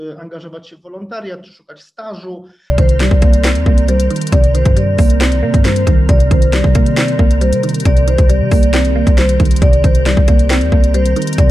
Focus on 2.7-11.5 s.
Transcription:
2.70 3.66 C3 medium
2.70 9.58 D#3 medium
2.70 9.58 C4 medium
2.70 9.58 A#4 medium
2.78 3.10 C2 loud
2.78 3.88 D#3 medium
2.78 2.95 C5 medium
2.78 kick loud
2.78 closed hi-hat medium
2.89 closed hi-hat medium
3.00 3.87 G3 loud
3.00 3.84 D5 medium
3.00 snare loud
3.00 closed hi-hat medium
3.11 3.57 C2 loud
3.11 kick loud
3.22 3.65 A#3 medium
3.22 kick loud
3.22 closed hi-hat medium
3.33 closed hi-hat medium
3.44 4.55 C4 loud
3.44 snare loud
3.44 closed hi-hat medium
3.55 3.66 D#2 loud
3.55 closed hi-hat medium
3.66 4.09 C2 loud
3.66 4.77 A#3 medium
3.66 kick medium
3.78 closed hi-hat medium
3.88 4.75 G3 medium
3.88 4.06 C5 medium
3.88 closed hi-hat medium
4.00 closed hi-hat medium
4.10 4.54 D#3 medium
4.10 closed hi-hat medium
4.16 closed hi-hat medium
4.21 closed hi-hat medium
4.27 closed hi-hat medium
4.32 4.64 C2 loud
4.32 5.43 C3 medium
4.32 4.49 D5 loud
4.32 kick loud
4.32 closed hi-hat medium
4.44 closed hi-hat medium
4.54 5.65 D#3 medium
4.54 4.72 C5 medium
4.54 closed hi-hat medium
4.65 4.97 G2 loud
4.65 kick loud
4.65 closed hi-hat medium
4.76 5.64 G3 medium
4.76 5.61 D5 medium
4.76 closed hi-hat medium
4.98 5.44 C2 loud
4.98 5.42 A#3 medium
4.98 kick loud
4.98 open hi-hat medium
5.10 closed hi-hat medium
5.21 6.09 C4 loud
5.21 snare loud
5.21 closed hi-hat medium
5.32 closed hi-hat medium
5.43 5.53 C3 loud
5.43 6.09 A#3 medium
5.54 5.86 G2 loud
5.54 kick loud
5.54 closed hi-hat medium
5.65 6.09 G3 medium
5.65 5.82 C5 medium
5.65 snare loud
5.65 closed hi-hat medium
5.76 closed hi-hat medium
5.87 6.08 C2 loud
5.87 6.09 D#3 medium
5.87 kick loud
5.87 closed hi-hat medium
6.09 6.30 C2 loud
6.09 7.19 C3 medium
6.09 11.34 G4 medium
6.09 6.26 D5 loud
6.09 kick loud
6.09 closed hi-hat medium
6.20 closed hi-hat medium
6.31 6.63 C2 loud
6.31 7.41 D#3 medium
6.31 6.48 C5 medium
6.31 kick loud
6.31 closed hi-hat medium
6.42 closed hi-hat medium
6.53 7.40 G3 medium
6.53 7.37 D5 medium
6.53 snare loud
6.53 closed hi-hat medium
6.64 7.17 C3 loud
6.64 kick loud
6.75 7.18 A#3 medium
6.75 kick loud
6.75 closed hi-hat medium
6.86 closed hi-hat medium
6.97 8.07 C4 loud
6.97 snare loud
6.97 closed hi-hat medium
7.08 closed hi-hat medium
7.19 7.54 C2 loud
7.19 8.30 A#3 medium
7.19 kick medium
7.31 closed hi-hat medium
7.41 8.28 G3 medium
7.41 7.58 C5 medium
7.41 closed hi-hat medium
7.52 7.84 C3 loud
7.52 closed hi-hat medium
7.63 8.06 D#3 medium
7.63 closed hi-hat medium
7.69 closed hi-hat medium
7.74 closed hi-hat medium
7.80 closed hi-hat medium
7.85 8.17 C2 loud
7.85 8.96 C3 loud
7.85 8.03 D5 loud
7.85 kick loud
7.85 closed hi-hat medium
7.97 closed hi-hat medium
8.08 9.18 D#3 medium
8.08 8.25 C5 medium
8.08 closed hi-hat medium
8.18 8.42 C2 loud
8.18 kick loud
8.18 closed hi-hat medium
8.29 9.16 G3 medium
8.29 9.14 D5 medium
8.29 closed hi-hat medium
8.41 8.51 C3 loud
8.51 9.05 C2 loud
8.51 8.94 A#3 medium
8.51 kick loud
8.51 open hi-hat medium
8.63 closed hi-hat medium
8.73 9.62 C4 loud
8.73 snare loud
8.73 closed hi-hat medium
8.85 closed hi-hat medium
8.96 9.62 A#3 medium
9.07 9.39 C2 loud
9.07 kick loud
9.07 closed hi-hat medium
9.17 9.62 G3 medium
9.17 9.35 C5 medium
9.17 snare loud
9.17 closed hi-hat medium
9.29 closed hi-hat medium
9.40 9.61 C2 loud
9.40 9.62 D#3 medium
9.40 kick loud
9.40 closed hi-hat medium
9.45 closed hi-hat medium
9.51 closed hi-hat medium
9.56 closed hi-hat medium
9.62 9.83 C2 loud
9.62 10.72 C3 medium
9.62 11.51 D#3 medium
9.62 11.51 C4 medium
9.62 11.51 A#4 medium
9.62 9.79 D5 loud
9.62 kick loud
9.62 closed hi-hat medium
9.73 closed hi-hat medium
9.84 10.16 C2 loud
9.84 10.94 D#3 medium
9.84 10.01 C5 medium
9.84 kick loud
9.84 closed hi-hat medium
9.95 closed hi-hat medium
10.06 10.93 G3 loud
10.06 10.90 D5 medium
10.06 snare medium
10.06 closed hi-hat medium
10.17 10.63 C2 loud
10.17 kick loud
10.28 10.71 A#3 medium
10.28 kick loud
10.28 closed hi-hat medium
10.39 closed hi-hat medium
10.50 11.51 C4 loud
10.50 snare loud
10.50 closed hi-hat medium
10.61 10.72 D#2 loud
10.61 closed hi-hat medium
10.72 11.14 C2 loud
10.72 11.51 A#3 medium
10.72 kick medium
10.84 closed hi-hat medium
10.94 11.51 G3 medium
10.94 11.11 C5 medium
10.94 closed hi-hat medium
11.06 closed hi-hat medium
11.16 11.51 D#3 medium
11.16 closed hi-hat medium
11.22 closed hi-hat medium
11.27 closed hi-hat medium
11.33 closed hi-hat medium
11.38 11.51 C2 loud
11.38 11.51 C3 loud
11.38 11.51 D5 loud
11.38 kick loud
11.38 closed hi-hat medium

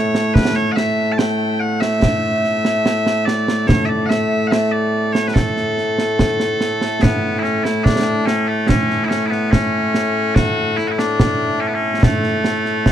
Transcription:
0.00 12.91 A2 medium
0.00 8.48 A3 medium
0.00 0.34 C#5 medium
0.15 snare medium
0.34 0.55 B4 loud
0.34 concert bass drum medium
0.34 snare loud
0.55 0.72 C#5 loud
0.72 0.76 F#5 loud
0.76 1.12 E5 loud
0.76 snare medium
1.12 1.18 A5 medium
1.18 1.60 G5 medium
1.18 snare loud
1.60 1.81 F#5 medium
1.81 3.25 E5 loud
1.81 snare medium
2.02 concert bass drum medium
2.02 snare loud
2.44 snare soft
2.65 snare medium
2.86 snare medium
3.06 snare medium
3.25 3.67 D5 loud
3.25 snare medium
3.48 snare medium
3.67 3.85 C#5 loud
3.67 concert bass drum medium
3.67 snare loud
3.85 4.06 D5 medium
3.85 3.89 E5 medium
4.06 4.47 E5 medium
4.06 4.09 F#5 medium
4.10 snare medium
4.47 4.51 F#5 loud
4.51 4.71 E5 loud
4.51 snare medium
4.71 5.13 D5 medium
5.13 5.27 C#5 medium
5.13 snare medium
5.27 5.34 B4 medium
5.34 7.02 A4 loud
5.34 concert bass drum medium
5.34 snare medium
5.57 snare soft
5.78 snare soft
5.98 snare medium
6.19 concert bass drum soft
6.19 snare loud
6.40 snare medium
6.61 snare medium
6.81 snare medium
7.02 7.39 B3 medium
7.02 concert bass drum medium
7.02 snare loud
7.39 7.64 C#4 medium
7.39 7.43 E4 medium
7.44 snare soft
7.64 7.84 E4 medium
7.64 snare medium
7.84 8.26 D4 medium
7.84 concert bass drum medium
7.84 snare medium
8.26 8.48 C#4 medium
8.26 snare medium
8.48 8.68 A3 medium
8.68 9.04 C#4 loud
8.68 concert bass drum medium
8.68 snare loud
8.90 snare soft
9.04 9.09 E4 medium
9.09 9.26 C#4 medium
9.09 snare medium
9.26 9.51 B3 medium
9.26 9.30 E4 medium
9.32 snare soft
9.51 10.35 C#4 medium
9.51 concert bass drum soft
9.51 snare medium
9.95 snare medium
10.35 10.77 F#4 loud
10.35 concert bass drum medium
10.35 snare medium
10.77 10.88 E4 loud
10.77 snare soft
10.88 10.99 E4 medium
10.88 10.91 F#4 medium
10.99 11.61 D4 medium
10.99 snare medium
11.20 concert bass drum medium
11.20 snare loud
11.61 11.68 C#4 medium
11.68 11.75 B3 medium
11.75 12.03 C#4 medium
12.03 12.91 A3 medium
12.03 concert bass drum medium
12.03 snare loud
12.23 snare soft
12.44 snare medium
12.65 snare soft
12.86 concert bass drum medium
12.86 snare medium

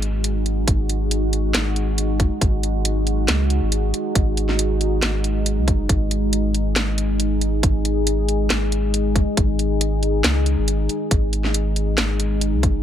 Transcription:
0.00 0.66 G#1 medium
0.00 12.82 G#3 medium
0.00 12.82 D#4 medium
0.00 5.88 F#4 medium
0.00 closed hi-hat soft
0.24 closed hi-hat medium
0.46 closed hi-hat soft
0.67 1.53 G#1 medium
0.67 kick loud
0.67 closed hi-hat medium
0.89 closed hi-hat medium
1.11 closed hi-hat medium
1.33 closed hi-hat medium
1.54 2.21 G#1 medium
1.54 snare loud
1.54 closed hi-hat medium
1.76 closed hi-hat soft
1.98 closed hi-hat medium
2.20 2.30 F#1 medium
2.20 kick loud
2.20 closed hi-hat medium
2.41 3.27 G#1 loud
2.41 kick loud
2.41 closed hi-hat medium
2.63 closed hi-hat medium
2.85 closed hi-hat medium
3.07 closed hi-hat soft
3.28 3.60 C#2 loud
3.28 snare loud
3.28 closed hi-hat medium
3.50 closed hi-hat medium
3.62 3.92 G#1 loud
3.72 closed hi-hat medium
3.94 closed hi-hat medium
4.15 5.01 G#1 medium
4.15 kick loud
4.15 closed hi-hat medium
4.37 closed hi-hat medium
4.49 snare soft
4.59 closed hi-hat medium
4.81 closed hi-hat medium
5.02 5.59 G#1 medium
5.02 snare loud
5.02 closed hi-hat medium
5.24 closed hi-hat medium
5.46 closed hi-hat medium
5.58 5.69 C#2 loud
5.68 5.88 F#1 loud
5.68 kick medium
5.68 closed hi-hat medium
5.89 7.62 G#1 medium
5.89 12.82 G#4 medium
5.89 kick loud
5.89 closed hi-hat medium
6.11 closed hi-hat medium
6.33 closed hi-hat medium
6.55 closed hi-hat medium
6.76 snare loud
6.76 closed hi-hat medium
6.98 closed hi-hat medium
7.20 closed hi-hat medium
7.41 closed hi-hat medium
7.63 8.49 G#1 medium
7.63 kick loud
7.63 closed hi-hat medium
7.85 closed hi-hat medium
8.07 closed hi-hat medium
8.29 closed hi-hat medium
8.50 9.17 G#1 medium
8.50 snare loud
8.50 closed hi-hat medium
8.72 closed hi-hat medium
8.94 closed hi-hat medium
9.16 9.26 F#1 loud
9.16 kick loud
9.16 closed hi-hat medium
9.37 10.23 G#1 loud
9.37 kick loud
9.37 closed hi-hat medium
9.59 closed hi-hat medium
9.81 closed hi-hat medium
10.03 closed hi-hat soft
10.24 10.56 C#2 medium
10.24 snare loud
10.24 closed hi-hat medium
10.46 closed hi-hat medium
10.58 10.88 G#1 loud
10.68 closed hi-hat medium
10.89 closed hi-hat soft
11.11 11.97 G#1 medium
11.11 kick loud
11.11 closed hi-hat medium
11.33 closed hi-hat soft
11.44 snare soft
11.54 closed hi-hat medium
11.76 closed hi-hat soft
11.98 12.55 G#1 medium
11.98 snare loud
11.98 closed hi-hat medium
12.20 closed hi-hat medium
12.41 closed hi-hat medium
12.53 12.65 C#2 loud
12.63 12.82 F#1 loud
12.63 kick loud
12.63 closed hi-hat medium

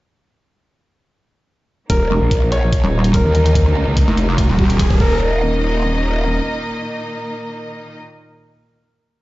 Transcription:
1.90 2.09 D#1 medium
1.90 4.97 D#3 medium
1.90 4.97 A#3 medium
1.90 4.97 D#4 medium
1.90 2.44 A#4 loud
1.90 kick medium
1.90 closed hi-hat medium
1.90 riser medium
2.11 2.20 F1 medium
2.22 2.82 A#1 loud
2.31 kick medium
2.31 closed hi-hat medium
2.52 3.06 C#5 medium
2.52 closed hi-hat medium
2.73 kick medium
2.73 closed hi-hat medium
2.84 3.23 D#1 medium
3.04 closed hi-hat medium
3.14 4.99 A#4 medium
3.14 kick loud
3.14 closed hi-hat medium
3.25 3.68 D#2 medium
3.35 closed hi-hat medium
3.46 closed hi-hat medium
3.55 kick loud
3.55 closed hi-hat medium
3.68 3.85 D2 medium
3.87 4.06 C#2 loud
3.97 kick loud
3.97 closed hi-hat medium
4.08 4.47 F1 loud
4.17 closed hi-hat medium
4.38 kick loud
4.38 closed hi-hat medium
4.49 4.89 D#1 loud
4.59 kick loud
4.70 closed hi-hat medium
4.79 kick loud
4.79 closed hi-hat medium
4.90 5.00 D#1 loud
4.90 kick loud
5.00 6.41 D#1 loud
5.00 7.98 A#2 medium
5.00 7.98 D#3 medium
5.00 7.98 A#3 medium
5.00 7.98 D#4 medium
5.00 7.98 A#4 medium
5.00 7.98 D#5 medium
5.00 kick loud

